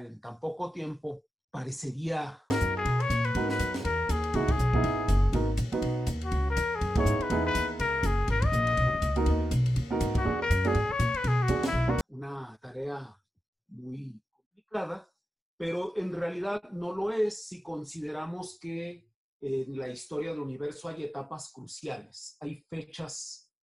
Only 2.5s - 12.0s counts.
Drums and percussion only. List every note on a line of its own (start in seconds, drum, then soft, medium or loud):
2.50 snare medium
2.50 ride medium
2.60 hi-hat pedal medium
2.85 kick soft
2.85 ride medium
3.00 ride soft
3.10 kick soft
3.10 hi-hat pedal medium
3.10 ride medium
3.25 ride soft
3.35 kick soft
3.35 ride medium
3.49 snare soft
3.59 kick soft
3.59 hi-hat pedal medium
3.59 ride medium
3.74 snare soft
3.74 ride soft
3.85 kick soft
3.85 ride medium
4.09 kick soft
4.09 hi-hat pedal medium
4.09 ride medium
4.24 ride soft
4.34 kick soft
4.34 ride medium
4.48 kick medium
4.48 ride medium
4.59 hi-hat pedal soft
4.73 kick medium
4.84 kick soft
4.84 ride medium
5.08 kick soft
5.08 hi-hat pedal soft
5.08 ride medium
5.33 kick soft
5.33 ride medium
5.57 kick soft
5.57 hi-hat pedal medium
5.57 ride medium
5.72 ride soft
5.82 kick soft
5.82 ride medium
6.07 kick soft
6.07 hi-hat pedal soft
6.07 ride medium
6.21 ride soft
6.32 kick soft
6.32 ride medium
6.57 kick soft
6.57 hi-hat pedal medium
6.57 ride medium
6.81 kick soft
6.81 ride medium
6.95 kick medium
6.95 ride medium
7.06 hi-hat pedal medium
7.21 ride soft
7.30 kick soft
7.30 ride medium
7.55 kick soft
7.55 hi-hat pedal medium
7.55 ride medium
7.79 kick soft
7.79 ride medium
8.03 kick soft
8.03 hi-hat pedal medium
8.03 ride medium
8.28 kick soft
8.28 ride medium
8.42 kick medium
8.42 ride medium
8.53 hi-hat pedal medium
8.67 ride soft
8.77 kick soft
8.77 ride soft
9.02 kick soft
9.02 hi-hat pedal medium
9.02 ride medium
9.16 ride soft
9.26 kick soft
9.26 ride medium
9.51 kick soft
9.51 hi-hat pedal medium
9.51 ride medium
9.66 ride soft
9.76 kick soft
9.76 ride medium
10.01 kick soft
10.01 hi-hat pedal medium
10.01 ride medium
10.15 kick medium
10.15 ride medium
10.50 kick soft
10.50 hi-hat pedal medium
10.50 ride medium
10.65 ride soft
10.75 kick soft
10.75 ride soft
11.00 kick soft
11.00 hi-hat pedal soft
11.00 ride medium
11.14 ride soft
11.24 kick soft
11.24 ride medium
11.48 kick soft
11.48 hi-hat pedal soft
11.48 ride medium
11.63 snare medium
11.63 ride medium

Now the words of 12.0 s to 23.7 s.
una tarea muy complicada, pero en realidad no lo es si consideramos que en la historia del universo hay etapas cruciales, hay fechas